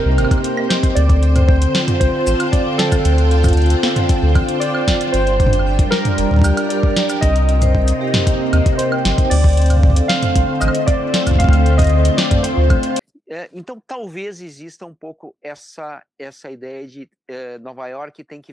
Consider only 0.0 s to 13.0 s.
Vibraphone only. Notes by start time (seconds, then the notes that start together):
Already playing: C4 G4 A#4 C5
0.31 G4
0.44 C4
0.70 D#5
0.83 C5
0.97 C4
1.10 A4
1.23 C4
1.36 C5
1.49 C4
1.75 F4
1.88 C4
2.27 C4
2.40 F5
2.53 C4
2.66 A4
2.79 C4
2.92 C5
3.05 C4
3.31 F4
3.44 C4
3.83 C4
3.97 F5
4.10 C4
4.23 A4
4.36 C4
4.49 C5
4.62 C4
4.88 F4
5.01 C4
5.40 D4
5.53 G5
5.66 D4
5.79 A#4
5.92 D4
6.05 D5
6.18 D4
6.44 G4
6.57 D4
6.96 D4
7.09 G5
7.36 A#4
7.49 C4
7.62 C5
7.75 C4
8.01 G4
8.14 C4
8.53 D#5
8.66 D#5
8.79 A#4
8.92 G5
9.05 C5
9.18 D#4
9.57 C4
9.70 F5
9.83 C4
9.96 A4
10.10 C4
10.23 C5
10.36 C4
10.62 C5
10.75 C4
11.14 C4
11.27 F5
11.40 C4
11.53 A4
11.66 C4
11.79 C5
11.92 C4
12.18 C5
12.31 C4
12.71 C4
12.83 F5